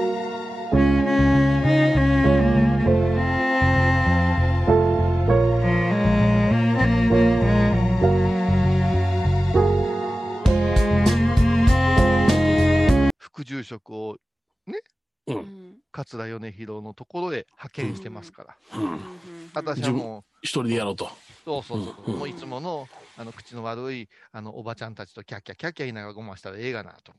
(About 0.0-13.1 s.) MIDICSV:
0, 0, Header, 1, 6, 480
1, 0, Start_track
1, 0, Tempo, 607903
1, 578, Time_signature, 4, 2, 24, 8
1, 10347, End_track
2, 0, Start_track
2, 0, Title_t, "String section"
2, 0, Program_c, 0, 48
2, 0, Note_on_c, 0, 66, 74
2, 0, Note_on_c, 0, 77, 62
2, 0, Note_on_c, 0, 82, 83
2, 549, Note_off_c, 0, 77, 0
2, 559, Note_off_c, 0, 66, 0
2, 560, Note_off_c, 0, 82, 0
2, 575, Note_on_c, 0, 80, 73
2, 576, Note_on_c, 0, 73, 62
2, 577, Note_on_c, 0, 65, 68
2, 2239, Note_off_c, 0, 73, 0
2, 2239, Note_off_c, 0, 80, 0
2, 2255, Note_on_c, 0, 81, 72
2, 2256, Note_on_c, 0, 72, 61
2, 4156, Note_off_c, 0, 81, 0
2, 4157, Note_off_c, 0, 72, 0
2, 4167, Note_on_c, 0, 73, 64
2, 4171, Note_on_c, 0, 82, 71
2, 6305, Note_off_c, 0, 65, 0
2, 6310, Note_off_c, 0, 73, 0
2, 6339, Note_on_c, 0, 66, 72
2, 6339, Note_on_c, 0, 77, 64
2, 8223, Note_off_c, 0, 82, 0
2, 8239, Note_off_c, 0, 66, 0
2, 8239, Note_off_c, 0, 77, 0
2, 8259, Note_on_c, 0, 68, 72
2, 8262, Note_on_c, 0, 84, 74
2, 8264, Note_on_c, 0, 77, 69
2, 10161, Note_off_c, 0, 84, 0
2, 10170, Note_on_c, 0, 85, 84
2, 10347, Note_off_c, 0, 68, 0
2, 10347, Note_off_c, 0, 77, 0
2, 10347, Note_off_c, 0, 85, 0
2, 10347, End_track
3, 0, Start_track
3, 0, Title_t, "Upright piano"
3, 0, Program_c, 1, 0
3, 0, Control_c, 1, 64, 127
3, 0, Note_on_c, 1, 58, 68
3, 0, Note_on_c, 1, 66, 60
3, 0, Note_on_c, 1, 77, 76
3, 498, Note_off_c, 1, 58, 0
3, 502, Note_off_c, 1, 66, 0
3, 504, Note_off_c, 1, 77, 0
3, 566, Note_on_c, 1, 56, 58
3, 573, Note_on_c, 1, 49, 50
3, 576, Note_on_c, 1, 65, 55
3, 583, Note_on_c, 1, 73, 68
3, 588, Control_c, 1, 64, 0
3, 725, Control_c, 1, 64, 127
3, 1264, Note_off_c, 1, 49, 0
3, 1432, Note_off_c, 1, 56, 0
3, 1438, Note_off_c, 1, 65, 0
3, 1441, Note_off_c, 1, 73, 0
3, 1769, Note_on_c, 1, 56, 56
3, 1775, Note_on_c, 1, 65, 52
3, 1781, Note_on_c, 1, 73, 68
3, 2244, Note_off_c, 1, 65, 0
3, 2248, Note_on_c, 1, 57, 55
3, 2253, Note_off_c, 1, 56, 0
3, 2256, Note_on_c, 1, 65, 53
3, 2259, Note_off_c, 1, 73, 0
3, 2266, Note_on_c, 1, 72, 65
3, 2267, Control_c, 1, 64, 0
3, 2419, Control_c, 1, 64, 127
3, 3113, Note_off_c, 1, 57, 0
3, 3117, Note_off_c, 1, 65, 0
3, 3122, Note_off_c, 1, 72, 0
3, 3690, Note_on_c, 1, 57, 77
3, 3696, Note_on_c, 1, 65, 67
3, 3708, Note_on_c, 1, 69, 87
3, 4163, Note_off_c, 1, 65, 0
3, 4168, Note_on_c, 1, 58, 78
3, 4173, Note_off_c, 1, 57, 0
3, 4175, Note_on_c, 1, 65, 61
3, 4176, Note_on_c, 1, 46, 57
3, 4182, Note_off_c, 1, 69, 0
3, 4182, Note_on_c, 1, 73, 83
3, 4186, Control_c, 1, 64, 0
3, 4335, Control_c, 1, 64, 127
3, 4865, Note_off_c, 1, 46, 0
3, 5033, Note_off_c, 1, 58, 0
3, 5037, Note_off_c, 1, 65, 0
3, 5040, Note_off_c, 1, 73, 0
3, 5607, Note_on_c, 1, 58, 68
3, 5617, Note_on_c, 1, 65, 59
3, 5623, Note_on_c, 1, 73, 68
3, 6258, Note_off_c, 1, 58, 0
3, 6263, Note_off_c, 1, 65, 0
3, 6266, Note_off_c, 1, 73, 0
3, 6326, Note_on_c, 1, 58, 62
3, 6333, Note_on_c, 1, 66, 55
3, 6345, Note_on_c, 1, 77, 60
3, 6348, Control_c, 1, 64, 0
3, 6501, Control_c, 1, 64, 127
3, 7193, Note_off_c, 1, 58, 0
3, 7196, Note_off_c, 1, 66, 0
3, 7202, Note_off_c, 1, 77, 0
3, 7532, Note_on_c, 1, 58, 68
3, 7539, Note_on_c, 1, 66, 69
3, 7549, Note_on_c, 1, 68, 84
3, 8181, Note_off_c, 1, 58, 0
3, 8184, Note_off_c, 1, 66, 0
3, 8189, Note_off_c, 1, 68, 0
3, 8252, Note_on_c, 1, 56, 58
3, 8261, Note_on_c, 1, 65, 54
3, 8266, Note_on_c, 1, 72, 71
3, 8267, Control_c, 1, 64, 0
3, 8393, Control_c, 1, 64, 127
3, 9116, Note_off_c, 1, 56, 0
3, 9120, Note_off_c, 1, 65, 0
3, 9123, Note_off_c, 1, 72, 0
3, 9448, Note_on_c, 1, 56, 62
3, 9458, Note_on_c, 1, 65, 60
3, 9466, Note_on_c, 1, 72, 66
3, 10099, Note_off_c, 1, 56, 0
3, 10104, Note_off_c, 1, 65, 0
3, 10108, Note_off_c, 1, 72, 0
3, 10164, Note_on_c, 1, 56, 65
3, 10172, Note_on_c, 1, 65, 59
3, 10174, Note_on_c, 1, 49, 57
3, 10181, Note_on_c, 1, 73, 68
3, 10190, Control_c, 1, 64, 0
3, 10347, Note_off_c, 1, 49, 0
3, 10347, Note_off_c, 1, 56, 0
3, 10347, Note_off_c, 1, 65, 0
3, 10347, Note_off_c, 1, 73, 0
3, 10347, End_track
4, 0, Start_track
4, 0, Title_t, "Cello"
4, 0, Program_c, 2, 42
4, 601, Note_on_c, 2, 61, 80
4, 813, Note_off_c, 2, 61, 0
4, 833, Note_on_c, 2, 61, 86
4, 1274, Note_off_c, 2, 61, 0
4, 1308, Note_on_c, 2, 63, 91
4, 1556, Note_on_c, 2, 61, 90
4, 1568, Note_off_c, 2, 63, 0
4, 1903, Note_on_c, 2, 58, 83
4, 1914, Note_off_c, 2, 61, 0
4, 2199, Note_off_c, 2, 58, 0
4, 2204, Note_on_c, 2, 58, 55
4, 2265, Note_on_c, 2, 57, 69
4, 2277, Note_off_c, 2, 58, 0
4, 2498, Note_on_c, 2, 60, 90
4, 2510, Note_off_c, 2, 57, 0
4, 3937, Note_off_c, 2, 60, 0
4, 4428, Note_on_c, 2, 53, 85
4, 4667, Note_on_c, 2, 56, 95
4, 4679, Note_off_c, 2, 53, 0
4, 5151, Note_on_c, 2, 58, 94
4, 5162, Note_off_c, 2, 56, 0
4, 5328, Note_off_c, 2, 58, 0
4, 5342, Note_on_c, 2, 60, 71
4, 5404, Note_on_c, 2, 58, 87
4, 5416, Note_off_c, 2, 60, 0
4, 5630, Note_off_c, 2, 58, 0
4, 5640, Note_on_c, 2, 58, 85
4, 5852, Note_off_c, 2, 58, 0
4, 5879, Note_on_c, 2, 56, 88
4, 6115, Note_on_c, 2, 54, 77
4, 6127, Note_off_c, 2, 56, 0
4, 7786, Note_off_c, 2, 54, 0
4, 8262, Note_on_c, 2, 56, 83
4, 8745, Note_on_c, 2, 58, 79
4, 8757, Note_off_c, 2, 56, 0
4, 8982, Note_off_c, 2, 58, 0
4, 8987, Note_on_c, 2, 58, 88
4, 9228, Note_on_c, 2, 60, 95
4, 9240, Note_off_c, 2, 58, 0
4, 9705, Note_on_c, 2, 63, 95
4, 9717, Note_off_c, 2, 60, 0
4, 10182, Note_on_c, 2, 61, 97
4, 10194, Note_off_c, 2, 63, 0
4, 10347, Note_off_c, 2, 61, 0
4, 10347, End_track
5, 0, Start_track
5, 0, Title_t, "Picked electric bass"
5, 0, Program_c, 3, 34
5, 577, Note_on_c, 3, 37, 74
5, 774, Note_off_c, 3, 37, 0
5, 939, Note_on_c, 3, 37, 75
5, 1037, Note_off_c, 3, 37, 0
5, 1059, Note_on_c, 3, 37, 80
5, 1255, Note_off_c, 3, 37, 0
5, 1300, Note_on_c, 3, 49, 81
5, 1495, Note_off_c, 3, 49, 0
5, 1540, Note_on_c, 3, 37, 88
5, 1736, Note_off_c, 3, 37, 0
5, 1779, Note_on_c, 3, 37, 88
5, 1975, Note_off_c, 3, 37, 0
5, 2013, Note_on_c, 3, 37, 81
5, 2211, Note_off_c, 3, 37, 0
5, 2258, Note_on_c, 3, 29, 70
5, 2651, Note_off_c, 3, 29, 0
5, 2857, Note_on_c, 3, 29, 77
5, 2955, Note_off_c, 3, 29, 0
5, 2971, Note_on_c, 3, 29, 91
5, 3170, Note_off_c, 3, 29, 0
5, 3210, Note_on_c, 3, 41, 81
5, 3410, Note_off_c, 3, 41, 0
5, 3455, Note_on_c, 3, 29, 77
5, 3652, Note_off_c, 3, 29, 0
5, 3697, Note_on_c, 3, 29, 88
5, 3894, Note_off_c, 3, 29, 0
5, 3937, Note_on_c, 3, 29, 80
5, 4177, Note_off_c, 3, 29, 0
5, 4177, Note_on_c, 3, 34, 73
5, 4570, Note_off_c, 3, 34, 0
5, 4777, Note_on_c, 3, 34, 85
5, 4875, Note_off_c, 3, 34, 0
5, 4895, Note_on_c, 3, 34, 84
5, 5092, Note_off_c, 3, 34, 0
5, 5139, Note_on_c, 3, 46, 85
5, 5335, Note_off_c, 3, 46, 0
5, 5377, Note_on_c, 3, 34, 86
5, 5573, Note_off_c, 3, 34, 0
5, 5614, Note_on_c, 3, 34, 81
5, 5812, Note_off_c, 3, 34, 0
5, 5857, Note_on_c, 3, 34, 83
5, 6054, Note_off_c, 3, 34, 0
5, 6097, Note_on_c, 3, 34, 81
5, 6294, Note_off_c, 3, 34, 0
5, 6333, Note_on_c, 3, 30, 76
5, 6532, Note_off_c, 3, 30, 0
5, 6699, Note_on_c, 3, 30, 66
5, 6796, Note_off_c, 3, 30, 0
5, 6820, Note_on_c, 3, 30, 84
5, 7016, Note_off_c, 3, 30, 0
5, 7059, Note_on_c, 3, 42, 78
5, 7255, Note_off_c, 3, 42, 0
5, 7303, Note_on_c, 3, 30, 81
5, 7497, Note_off_c, 3, 30, 0
5, 7540, Note_on_c, 3, 30, 81
5, 7736, Note_off_c, 3, 30, 0
5, 8259, Note_on_c, 3, 29, 85
5, 8455, Note_off_c, 3, 29, 0
5, 8614, Note_on_c, 3, 29, 80
5, 8714, Note_off_c, 3, 29, 0
5, 8735, Note_on_c, 3, 29, 89
5, 8933, Note_off_c, 3, 29, 0
5, 8979, Note_on_c, 3, 29, 84
5, 9175, Note_off_c, 3, 29, 0
5, 9218, Note_on_c, 3, 29, 94
5, 9415, Note_off_c, 3, 29, 0
5, 9459, Note_on_c, 3, 29, 78
5, 9655, Note_off_c, 3, 29, 0
5, 9694, Note_on_c, 3, 29, 78
5, 9893, Note_off_c, 3, 29, 0
5, 9935, Note_on_c, 3, 29, 78
5, 10133, Note_off_c, 3, 29, 0
5, 10174, Note_on_c, 3, 37, 92
5, 10347, Note_off_c, 3, 37, 0
5, 10347, End_track
6, 0, Start_track
6, 0, Title_t, "Drums"
6, 8257, Note_on_c, 9, 49, 73
6, 8259, Note_on_c, 9, 36, 99
6, 8336, Note_off_c, 9, 49, 0
6, 8338, Note_off_c, 9, 36, 0
6, 8496, Note_on_c, 9, 42, 71
6, 8498, Note_on_c, 9, 36, 82
6, 8575, Note_off_c, 9, 42, 0
6, 8577, Note_off_c, 9, 36, 0
6, 8731, Note_on_c, 9, 42, 91
6, 8735, Note_on_c, 9, 38, 96
6, 8810, Note_off_c, 9, 42, 0
6, 8814, Note_off_c, 9, 38, 0
6, 8975, Note_on_c, 9, 42, 65
6, 8978, Note_on_c, 9, 36, 73
6, 9054, Note_off_c, 9, 42, 0
6, 9057, Note_off_c, 9, 36, 0
6, 9215, Note_on_c, 9, 36, 80
6, 9218, Note_on_c, 9, 42, 83
6, 9294, Note_off_c, 9, 36, 0
6, 9297, Note_off_c, 9, 42, 0
6, 9454, Note_on_c, 9, 42, 70
6, 9458, Note_on_c, 9, 36, 65
6, 9533, Note_off_c, 9, 42, 0
6, 9537, Note_off_c, 9, 36, 0
6, 9696, Note_on_c, 9, 38, 94
6, 9699, Note_on_c, 9, 42, 94
6, 9775, Note_off_c, 9, 38, 0
6, 9778, Note_off_c, 9, 42, 0
6, 9935, Note_on_c, 9, 42, 55
6, 10014, Note_off_c, 9, 42, 0
6, 10175, Note_on_c, 9, 36, 102
6, 10175, Note_on_c, 9, 42, 83
6, 10254, Note_off_c, 9, 36, 0
6, 10254, Note_off_c, 9, 42, 0
6, 10347, End_track
0, 0, End_of_file